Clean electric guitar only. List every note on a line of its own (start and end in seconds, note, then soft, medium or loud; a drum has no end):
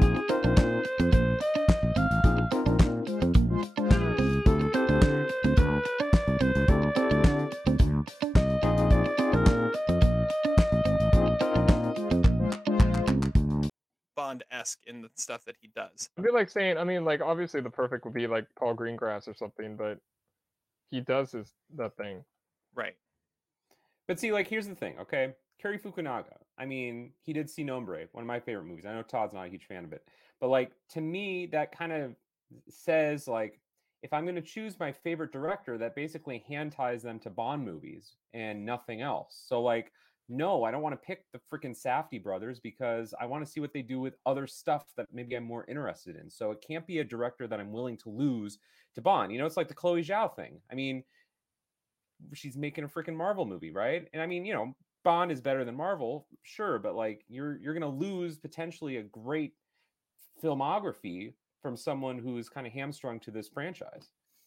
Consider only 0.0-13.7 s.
0.16 muted clean electric guitar stroke soft
0.29 0.39 C4 medium
0.44 0.52 D4 medium
0.57 0.67 D4 loud
0.85 muted clean electric guitar stroke soft
1.00 1.08 C4 medium
1.12 1.22 A#3 medium
1.40 muted clean electric guitar stroke soft
1.55 1.64 D4 medium
1.96 2.06 C4 medium
2.38 muted clean electric guitar stroke soft
2.52 2.61 C4 loud
2.66 2.75 D4 medium
2.79 2.89 D4 medium
3.07 muted clean electric guitar stroke soft
3.22 3.30 C4 medium
3.35 3.45 A#3 medium
3.63 muted clean electric guitar stroke soft
3.77 3.86 D4 medium
4.18 4.28 C4 medium
4.61 muted clean electric guitar stroke soft
4.74 4.84 C4 medium
4.89 4.97 D4 medium
5.02 5.11 D4 medium
5.30 muted clean electric guitar stroke soft
5.44 5.53 C4 medium
5.58 5.67 A3 medium
5.85 muted clean electric guitar stroke soft
6.00 6.08 D4 medium
6.41 6.50 C4 medium
6.83 muted clean electric guitar stroke soft
6.96 7.06 C4 loud
7.11 7.19 D4 medium
7.24 7.34 D4 medium
7.52 muted clean electric guitar stroke soft
7.67 7.75 C4 medium
7.80 7.89 A3 loud
8.07 muted clean electric guitar stroke soft
8.22 8.31 D4 medium
8.63 8.72 C4 medium
9.06 muted clean electric guitar stroke soft
9.19 9.28 C4 loud
9.33 9.42 D4 medium
9.46 9.56 D4 loud
9.74 muted clean electric guitar stroke soft
9.89 9.97 C4 medium
10.02 10.11 A#3 loud
10.30 muted clean electric guitar stroke soft
10.45 10.53 D4 medium
10.85 10.95 C4 medium
11.28 muted clean electric guitar stroke soft
11.41 11.50 C4 loud
11.56 11.64 D4 medium
11.68 11.78 D4 medium
11.96 muted clean electric guitar stroke soft
12.11 12.20 C4 medium
12.25 12.34 A#3 medium
12.52 muted clean electric guitar stroke soft
12.67 12.75 D4 medium
13.08 13.17 C4 medium